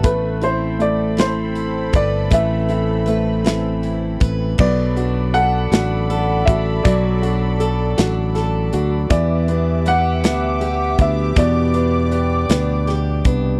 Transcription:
<<
  \new Staff \with { instrumentName = "Grand piano" } { \time 6/8 \key b \phrygian \tempo 4. = 53 b'8 c''8 d''8 c''4 d''8 | e''2 r4 | d''4 fis''4. e''8 | d''4. r4. |
d''4 fis''4. e''8 | d''4. r4. | }
  \new Staff \with { instrumentName = "String section" } { \time 6/8 \key b \phrygian << { <a' b''>2.~ | <a' b''>2. | <a' b''>2.~ | <a' b''>2. |
<g' d'''>2.~ | <g' d'''>2. | } \\ { c'2.~ | c'2. | d''2.~ | d''2. |
e''2. | d''2. | } >> }
  \new Staff \with { instrumentName = "Grand piano" } { \time 6/8 \key b \phrygian a8 e'8 a8 e'4. | e8 e'8 a8 e'4. | b8 fis'8 a'8 fis'8 a'8 fis'8 | fis8 fis'8 a'8 fis'8 a'8 fis'8 |
e8 b8 b'8 b8 g'8 b8 | b,8 b8 b'8 b8 g'8 b8 | }
  \new Staff \with { instrumentName = "Steel-string acoustic guitar" } { \time 6/8 \key b \phrygian a8 c'4 c'8 e'8 b'8 | a8 c'8 b'8 c'8 e'8 b'8 | fis8 d'8 a'8 d'8 a'8 d'8 | fis8 d'8 a'8 d'8 a'8 d'8 |
b8 d'8 g'8 d'8 g'8 d'8 | b8 d'8 g'8 d'8 g'8 d'8 | }
  \new Staff \with { instrumentName = "Fingered electric bass" } { \clef bass \time 6/8 \key b \phrygian a,,2~ a,,8 g,,8 | a,,2~ a,,8 a,,8 | b,,4. a,,4 a,,8 | b,,4. a,,4 d,8 |
e,4. d,4 d,8 | e,4. d,4 c,8 | }
  \new DrumStaff \with { instrumentName = "Drums" } \drummode { \time 6/8 <hh bd>8 hh8 hh8 <hh sn>8 hh8 <hh bd>8 | <hh bd>8 hh8 hh8 <hh sn>8 hh8 <hh bd>8 | <cymc bd>8 hh8 hh8 <hh sn>8 hh8 <hh bd>8 | <hh bd>8 hh8 hh8 <hh sn>8 <hh sn>8 hh8 |
<hh bd>8 hh8 hh8 <hh sn>8 hh8 <hh bd>8 | <hh bd>8 hh8 hh8 <hh sn>8 <hh sn>8 <hh bd>8 | }
>>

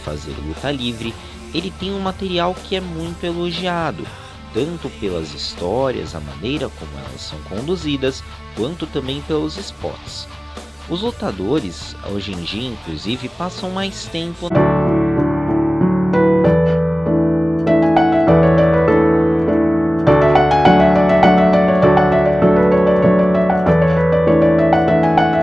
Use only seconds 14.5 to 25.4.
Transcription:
<<
  \new Staff \with { instrumentName = "Felt piano" } { \time 3/4 \key e \dorian \tempo 4 = 99 << { d''2~ d''8 b'8 | d''2 e''16 gis''16 fis''16 e''16 | d''16 cis''16 d''16 b'16 a'2 | d''16 e''16 fis''16 gis''16 fis''16 e''16 d''16 e''16 fis''16 e''16 d''16 cis''16 |
d''16 fis''16 e''16 d''16 a'16 b'16 cis''16 d''16 cis''16 d''16 e''16 fis''16 | d''16 cis''16 b'16 d''16 cis''16 d''16 e''16 fis''16 e''16 gis''16 fis''16 e''16 | } \\ { <fis' a'>2~ <fis' a'>8 r8 | <a' b'>2 r4 | <a' b'>4 d'2 | <fis' a'>4. r4. |
<fis' a'>4. r4. | <a' b'>4. r4. | } >> }
  \new Staff \with { instrumentName = "Felt piano" } { \clef bass \time 3/4 \key e \dorian <d, a, fis>8 a,8 d8 a,8 fis8 a,8 | e,4 <e a d'>4 <e a d'>4 | e,4 <e a>4 <e a d'>4 | d,4 <fis a d'>4 <fis a d'>4 |
d,4 <fis a d'>4 <fis a d'>4 | e,4 <e a d'>4 <e a d'>4 | }
>>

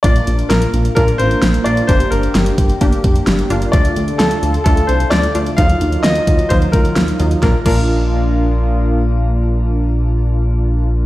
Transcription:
<<
  \new Staff \with { instrumentName = "Grand piano" } { \time 4/4 \key bes \major \tempo 4 = 130 d''4 bes'4 bes'8 c''4 d''8 | c''8 bes'4 r2 r8 | d''4 a'4 a'8 c''8 d''4 | f''4 ees''4 c''8 bes'4 r8 |
bes'8 bes'2.~ bes'8~ | bes'1 | }
  \new Staff \with { instrumentName = "Analog polysynth" } { \time 4/4 \key bes \major <bes d' f'>2 <bes d' f'>4. <bes d' f'>8 | <bes d' g'>2 <bes d' g'>4. <bes d' f'>8 | <a d' f'>2 <a d' f'>4. <a d' f'>8 | <ges ees' f'>2 <ges ees' f'>4. <ges ees' f'>8 |
<bes d' f'>8 <bes d' f'>2.~ <bes d' f'>8~ | <bes d' f'>1 | }
  \new Staff \with { instrumentName = "Analog synth pad" } { \time 4/4 \key bes \major << { f'1 | g'1 | <d a'>1 | <ees ges>1 |
<bes, bes d' f'>1~ | <bes, bes d' f'>1 | } \\ { <bes d'>1~ | <bes d'>1 | f'1 | <ees' f'>1 |
r1 | r1 | } >> }
  \new Staff \with { instrumentName = "Analog synth bass" } { \clef bass \time 4/4 \key bes \major bes,,8 bes,,8 bes,,8 bes,,8 bes,,8 a,,8 bes,,8 bes,,8 | g,,8 g,,8 g,,8 g,,8 g,,8 f,,8 g,,8 g,,8 | d,8 d,8 d,8 d,8 d,8 c,8 d,8 d,8 | ees,8 ees,8 ees,8 ees,8 ees,8 d,8 ees,8 ees,8 |
bes,,8 bes,,2.~ bes,,8~ | bes,,1 | }
  \new DrumStaff \with { instrumentName = "Drums" } \drummode { \time 4/4 <hh bd>16 hh16 hh16 hh16 <hh sn>16 hh16 hh16 hh16 <hh bd>16 hh16 hh16 hh16 <hh sn>16 hh16 hh16 hh16 | <hh bd>16 hh16 hh16 hh16 <hh sn>16 hh16 <hh bd>16 hh16 <hh bd>16 hh16 <hh bd>16 hh16 <hh sn>16 hh16 hh16 hh16 | <hh bd>16 hh16 hh16 hh16 <hh sn>16 hh16 hh16 hh16 <hh bd>16 hh16 hh16 hh16 <hh sn>16 hh16 hh16 hh16 | <hh bd>16 hh16 hh16 hh16 <hh sn>16 hh16 <hh bd>16 hh16 <hh bd>16 hh16 <hh bd>16 hh16 <hh sn>16 hh16 hh16 hh16 |
<bd sn>8 <cymc bd>8 r4 r4 r4 | r4 r4 r4 r4 | }
>>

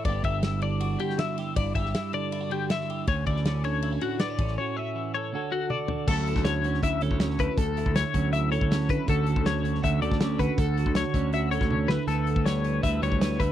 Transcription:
<<
  \new Staff \with { instrumentName = "Clean electric guitar" } { \time 4/4 \key b \minor \tempo 4 = 160 d''8 e''4 d''4 g'8 e''4 | d''8 e''4 d''4 g'8 e''4 | cis''8 d''4 cis''4 fis'8 d''4 | cis''8 e''4 cis''4 fis'8 d''4 |
a'4 cis''4 e''8 cis''4 b'8 | a'4 cis''4 e''8 cis''4 b'8 | a'4 cis''4 e''8 d''4 b'8 | a'4 cis''4 e''8 cis''4 b'8 |
a'4 cis''4 e''8 cis''4 b'8 | }
  \new Staff \with { instrumentName = "Clean electric guitar" } { \time 4/4 \key b \minor << { <d b e' g'>8 g'8 e'4 fis'4 e'8 g'8 | e'8 g'8 e'4 e'16 fis'8. e'8 g'8 | cis'8 e'8 cis'4 e'16 fis'8. b16 cis'16 cis'8 | fis'8 cis'4 a'8 <d fis' a'>8 a'8 fis'4 |
<fis cis' e' a'>8 e'4 cis'8 e'8 a'8 cis'8 e'8 | a'8 e'4 cis'8 e'8 a'8 cis'8 e'8 | <d cis' fis' a'>8 fis'4 cis'8 fis'8 a'8 cis'8 fis'8 | a'8 fis'4 cis'8 fis'8 a'8 cis'8 e'8 |
b4 g8 b8 e'8 g8 b8 e'8 | } \\ { g,4. d4 d4. | g,4. d4 d4. | d,4. d4 a,4 a,8~ | a,4 e4 d,4. d8 |
d,4. fis4 d,4. | d,4. fis4 d,4. | d,4. d4 d,4. | d,4. d4 d,4 d,8~ |
d,4 d4 d,4. d,8 | } >> }
  \new Staff \with { instrumentName = "Picked electric bass" } { \clef bass \time 4/4 \key b \minor g,,8 g,,2 r4. | g,,8 g,,8 r2. | d,8 d,2 r4 a,,8 | r1 |
d,8. d,4~ d,16 d,8 d,16 d,8. d,16 r16 | d,8. d,8 r16 d,4~ d,16 d,8. d16 r16 | d,8. d,4~ d,16 d,8 d,16 d,8. d,16 r16 | d,8. d,8 r16 d,4~ d,16 d,8. d,16 r16 |
d,8. d,4~ d,16 d,8 d,16 d,8. d,16 r16 | }
  \new DrumStaff \with { instrumentName = "Drums" } \drummode { \time 4/4 <bd cymr>8 <bd cymr>8 <cymr sn>8 cymr8 cymr8 cymr16 sn16 <cymr sn>8 <cymr sn>8 | <bd cymr>8 <bd cymr>16 sn16 <cymr sn>8 cymr8 cymr8 cymr8 <cymr sn>16 sn16 cymr8 | <bd cymr>8 <bd cymr>16 sn16 <cymr sn>8 cymr8 cymr8 cymr8 <cymr sn>8 <bd cymr>16 sn16 | r4 r4 r4 tommh8 tomfh8 |
<cymc bd>16 sn16 hh16 <bd sn>16 <hh sn>8 hh16 sn16 <hh bd>8 hh16 bd16 <hh sn>16 sn16 <hh bd>8 | <hh bd>8 hh16 bd16 <hh sn>8 <hh bd>8 hh8 hh16 bd16 <hh sn>16 sn16 <hh bd>8 | <hh bd>8 hh16 bd16 <hh sn>8 hh16 sn16 <hh bd>8 hh16 <bd sn>16 <hh sn>8 <hh bd>8 | <hh bd>8 hh16 bd16 <hh sn>8 <hh bd>8 hh8 hh16 <bd sn>16 tommh8 sn8 |
hh8 hh16 bd16 <hh sn>8 hh8 <hh bd>8 hh16 bd16 <hh sn>16 sn16 <hh bd>8 | }
>>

